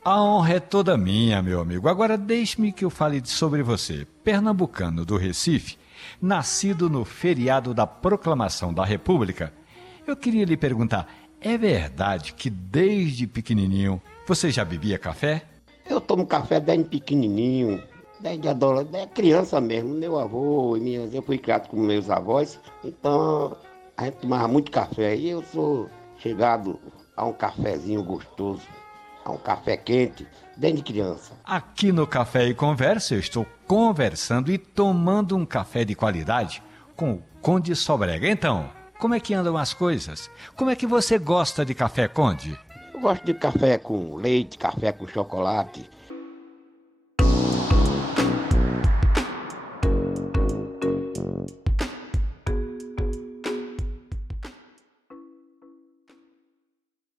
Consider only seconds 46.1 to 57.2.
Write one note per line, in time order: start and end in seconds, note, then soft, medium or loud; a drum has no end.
47.19 47.63 B1 loud
47.19 47.66 C#4 medium
47.19 47.66 D#4 medium
47.19 47.66 B4 loud
47.19 kick loud
47.19 closed hi-hat medium
47.19 downlifter medium
47.52 closed hi-hat medium
47.71 47.99 C#2 medium
47.71 47.91 C#4 medium
47.71 47.91 D#4 medium
47.71 47.91 B4 medium
47.71 kick loud
47.86 closed hi-hat medium
48.17 48.34 B1 medium
48.17 48.41 C#4 medium
48.17 48.41 D#4 medium
48.17 48.41 B4 medium
48.17 snare loud
48.17 clap medium
48.17 closed hi-hat soft
48.51 48.79 B1 medium
48.51 kick medium
48.51 closed hi-hat medium
48.84 kick medium
48.84 closed hi-hat soft
49.03 kick medium
49.16 cross-stick medium
49.16 snare loud
49.16 clap medium
49.16 closed hi-hat medium
49.50 closed hi-hat medium
49.83 50.27 F#1 loud
49.83 50.30 C#4 loud
49.83 50.30 F#4 medium
49.83 50.30 A#4 loud
49.83 kick loud
49.83 closed hi-hat medium
50.16 closed hi-hat medium
50.34 50.63 G#1 medium
50.34 50.55 C#4 medium
50.34 50.55 F#4 medium
50.34 50.55 A#4 medium
50.34 kick loud
50.49 closed hi-hat medium
50.82 50.98 F#1 medium
50.82 51.05 C#4 medium
50.82 51.05 F#4 medium
50.82 51.05 A#4 medium
50.82 closed hi-hat soft
51.15 51.43 F#1 loud
51.15 closed hi-hat medium
51.48 closed hi-hat medium
51.67 kick loud
51.80 cross-stick medium
51.80 snare loud
51.80 clap medium
51.80 closed hi-hat medium
52.14 kick medium
52.14 closed hi-hat medium
52.47 52.94 B3 medium
52.47 52.94 F#4 medium
52.47 52.94 G#4 loud
52.47 kick loud
52.47 closed hi-hat medium
52.80 closed hi-hat soft
52.98 53.18 B3 medium
52.98 53.19 F#4 medium
52.98 53.19 G#4 medium
52.98 kick medium
53.13 closed hi-hat medium
53.45 53.69 B3 medium
53.45 53.69 F#4 medium
53.45 53.69 G#4 medium
53.45 snare loud
53.45 clap medium
53.45 closed hi-hat soft
53.79 kick medium
53.79 closed hi-hat medium
54.12 kick medium
54.12 closed hi-hat soft
54.30 kick medium
54.44 cross-stick medium
54.44 snare loud
54.44 clap medium
54.44 closed hi-hat medium
54.78 closed hi-hat soft
55.10 55.57 C#4 medium
55.10 55.58 E4 medium
55.10 55.58 B4 loud
55.62 55.82 C#4 medium
55.62 55.82 E4 medium
55.62 55.82 B4 medium
56.09 56.32 C#4 medium
56.09 56.32 E4 medium
56.09 56.33 B4 medium
56.09 snare loud
56.09 clap medium